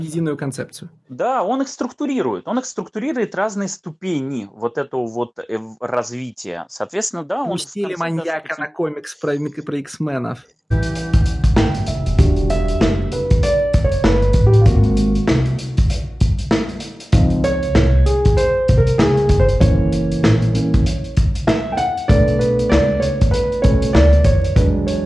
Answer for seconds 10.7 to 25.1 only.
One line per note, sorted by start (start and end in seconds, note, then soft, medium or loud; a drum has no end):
10.70 11.52 E3 medium
10.70 12.13 E3 medium
10.70 12.14 G3 medium
10.70 12.15 C#4 medium
10.70 11.53 G4 loud
10.70 12.20 F#5 medium
10.83 closed hi-hat medium
10.95 closed hi-hat medium
11.13 kick loud
11.13 closed hi-hat medium
11.26 closed hi-hat medium
11.44 kick medium
11.44 closed hi-hat medium
11.56 11.73 G1 medium
11.56 11.86 G5 medium
11.56 snare loud
11.75 closed hi-hat soft
11.86 12.03 F#1 medium
11.86 12.17 E5 medium
11.86 closed hi-hat medium
12.06 12.17 F1 medium
12.06 closed hi-hat soft
12.18 12.69 E1 medium
12.18 14.62 G3 medium
12.18 14.62 D4 soft
12.18 14.63 F#4 medium
12.18 kick loud
12.18 closed hi-hat medium
12.36 closed hi-hat soft
12.50 13.14 E5 loud
12.50 closed hi-hat medium
12.68 closed hi-hat soft
12.80 13.06 F#1 medium
12.80 snare loud
13.12 13.44 B4 medium
13.12 closed hi-hat medium
13.30 kick loud
13.30 closed hi-hat soft
13.43 13.85 D5 medium
13.43 closed hi-hat medium
13.74 13.99 F#1 medium
13.74 kick medium
13.74 closed hi-hat medium
13.84 14.05 C#5 medium
13.92 closed hi-hat soft
14.04 14.30 G1 medium
14.04 14.43 B4 medium
14.04 snare loud
14.22 closed hi-hat soft
14.33 14.60 A1 medium
14.33 kick medium
14.33 closed hi-hat medium
14.46 14.62 G4 medium
14.53 closed hi-hat soft
14.61 14.66 F4 medium
14.66 15.17 G#1 medium
14.66 15.10 A#3 medium
14.66 15.10 C4 soft
14.66 16.18 F#4 medium
14.66 kick loud
14.66 closed hi-hat medium
14.84 closed hi-hat soft
14.97 closed hi-hat medium
15.15 closed hi-hat soft
15.27 15.53 C2 medium
15.27 snare loud
15.46 closed hi-hat soft
15.59 closed hi-hat medium
15.77 kick medium
15.77 closed hi-hat soft
15.90 closed hi-hat medium
16.20 kick medium
16.20 closed hi-hat medium
16.39 closed hi-hat soft
16.51 snare loud
16.69 closed hi-hat soft
16.80 closed hi-hat medium
17.00 closed hi-hat soft
17.12 17.64 C#2 medium
17.12 17.57 F3 medium
17.12 17.57 C4 soft
17.12 17.57 D#4 medium
17.12 kick loud
17.12 closed hi-hat medium
17.30 closed hi-hat soft
17.44 18.08 C#5 loud
17.44 closed hi-hat medium
17.63 closed hi-hat soft
17.75 18.01 C2 loud
17.75 snare loud
18.06 18.38 G#4 medium
18.06 closed hi-hat medium
18.25 kick medium
18.25 closed hi-hat medium
18.37 18.75 C5 medium
18.37 closed hi-hat medium
18.68 18.94 C2 medium
18.68 kick medium
18.68 closed hi-hat medium
18.78 18.99 A#4 medium
18.87 closed hi-hat medium
18.98 19.24 C#2 medium
18.98 19.37 G#4 medium
18.98 snare loud
19.17 closed hi-hat soft
19.29 19.55 G1 medium
19.29 kick medium
19.29 closed hi-hat medium
19.39 19.44 C5 medium
19.49 closed hi-hat soft
19.60 20.12 F#1 medium
19.60 20.49 E3 medium
19.60 20.50 A#3 medium
19.60 20.50 C#4 medium
19.60 21.11 C#5 medium
19.60 kick loud
19.60 closed hi-hat medium
19.92 closed hi-hat medium
20.12 closed hi-hat medium
20.23 20.48 A#1 medium
20.23 snare loud
20.42 closed hi-hat soft
20.54 20.82 E3 soft
20.54 20.82 A#3 soft
20.54 20.82 C#4 soft
20.54 closed hi-hat medium
20.74 kick medium
20.74 closed hi-hat medium
20.86 closed hi-hat medium
21.04 closed hi-hat soft
21.17 kick medium
21.17 closed hi-hat medium
21.35 closed hi-hat medium
21.47 21.71 E5 medium
21.47 snare loud
21.72 21.78 G5 medium
21.77 22.06 F#5 loud
21.77 closed hi-hat medium
21.97 closed hi-hat soft
22.08 22.60 B1 loud
22.08 23.62 A3 soft
22.08 24.52 B3 medium
22.08 24.52 D4 medium
22.08 22.40 D5 medium
22.08 kick loud
22.08 closed hi-hat medium
22.28 closed hi-hat soft
22.39 22.71 B4 medium
22.39 closed hi-hat medium
22.59 closed hi-hat soft
22.70 22.96 C#2 medium
22.70 23.02 D5 loud
22.70 snare loud
23.00 23.29 C#5 medium
23.00 closed hi-hat medium
23.21 kick medium
23.21 closed hi-hat medium
23.31 23.64 B4 medium
23.31 closed hi-hat medium
23.52 closed hi-hat soft
23.62 23.90 C#2 medium
23.62 23.91 B2 medium
23.62 23.91 A3 soft
23.62 23.91 C#4 medium
23.62 23.95 C#5 medium
23.62 kick medium
23.62 closed hi-hat medium
23.82 closed hi-hat medium
23.93 24.20 D2 medium
23.93 24.22 D5 loud
23.93 snare loud
24.13 closed hi-hat soft
24.24 24.50 F2 loud
24.24 24.57 C#5 medium
24.24 kick medium
24.24 closed hi-hat medium
24.44 closed hi-hat soft
24.56 25.06 E2 medium
24.56 25.00 F#3 medium
24.56 25.00 G#3 soft
24.56 25.00 D4 medium
24.56 24.63 B4 medium
24.56 kick loud
24.56 closed hi-hat medium
24.87 25.06 C#5 medium
24.87 closed hi-hat medium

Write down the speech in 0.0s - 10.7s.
единую концепцию. Да, он их структурирует. Он их структурирует разные ступени вот этого вот э, развития. Соответственно, да, он... в конце маньяка на комикс про, про X-менов.